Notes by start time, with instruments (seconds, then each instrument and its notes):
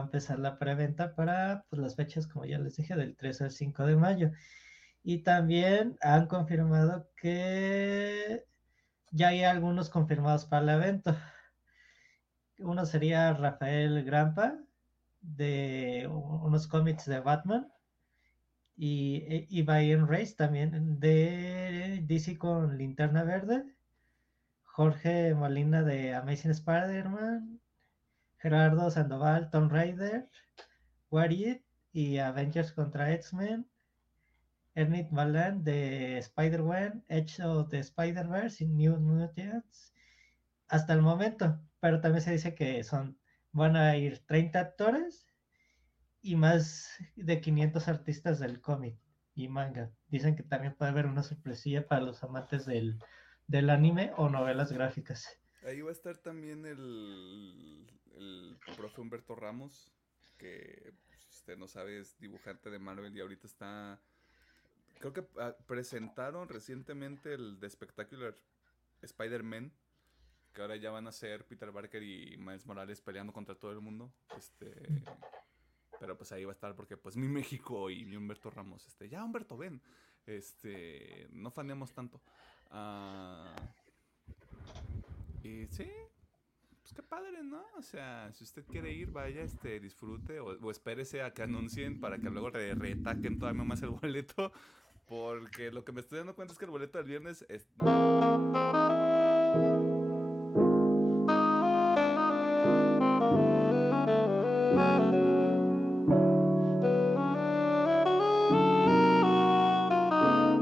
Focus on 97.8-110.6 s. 97.81 grand piano E3 A#3 C4
97.86 tenor saxophone A#3, grand piano G#4
98.21 tenor saxophone A#3
98.54 tenor saxophone C4
98.73 tenor saxophone D#4
98.89 tenor saxophone E4
99.53 grand piano E3 A#3 C4 G#4
100.55 grand piano D#3 G#3 C4
100.60 grand piano F4
101.28 tenor saxophone D#4
101.62 tenor saxophone F4
101.96 tenor saxophone D4
102.17 tenor saxophone D#4
102.30 tenor saxophone D4
102.64 grand piano D#3 G#3 C4 F4
103.00 tenor saxophone C4
103.20 tenor saxophone A#3
103.31 grand piano D3 G3 B3
103.36 tenor saxophone A3, grand piano E4
103.71 tenor saxophone B3
103.92 tenor saxophone C#4
104.07 tenor saxophone A3
104.26 tenor saxophone G3
104.43 tenor saxophone B3
104.71 grand piano C#3 F#3 A3 B3
104.75 tenor saxophone C#4, grand piano F#4
104.98 tenor saxophone A3
105.12 tenor saxophone F#3
106.07 grand piano D3 F#3 C#5
106.12 grand piano E4
106.83 tenor saxophone B3
107.16 tenor saxophone C#4
107.35 tenor saxophone D4
107.86 tenor saxophone E4
108.06 tenor saxophone F#4
108.20 tenor saxophone G#4
108.49 grand piano D3 F#3 C#4 E4, tenor saxophone A4
108.84 grand piano C3 F#3 A#3
108.88 grand piano D#4, tenor saxophone A#4
109.23 tenor saxophone F#4
109.90 tenor saxophone F4
110.11 tenor saxophone D#4
110.21 grand piano C#3 A3 B3
110.26 grand piano D#4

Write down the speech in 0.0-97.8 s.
a empezar la preventa para pues, las fechas, como ya les dije, del 3 al 5 de mayo. Y también han confirmado que ya hay algunos confirmados para el evento. Uno sería Rafael Grampa, de unos cómics de Batman. Y, e, y Bayern Race también de DC con Linterna Verde. Jorge Molina de Amazing Spider-Man. Gerardo Sandoval, Tom Raider. What y Avengers contra X-Men. Ernest Balan de Spider-Man, hecho de Spider-Verse y New Mutants hasta el momento, pero también se dice que son van a ir 30 actores y más de 500 artistas del cómic y manga. Dicen que también puede haber una sorpresilla para los amantes del, del anime o novelas gráficas. Ahí va a estar también el, el profe Humberto Ramos, que pues, usted no sabe, es dibujante de Marvel y ahorita está Creo que ah, presentaron recientemente el de Spectacular Spider-Man. Que ahora ya van a ser Peter Parker y Miles Morales peleando contra todo el mundo. Este. Pero pues ahí va a estar porque pues mi México y mi Humberto Ramos. Este. Ya Humberto, ven. Este. No faneamos tanto. Ah, y sí, pues qué padre, ¿no? O sea, si usted quiere ir, vaya, este, disfrute o, espérese a que anuncien para que luego retaquen todavía más el boleto. Porque lo que me estoy dando cuenta es que el boleto del viernes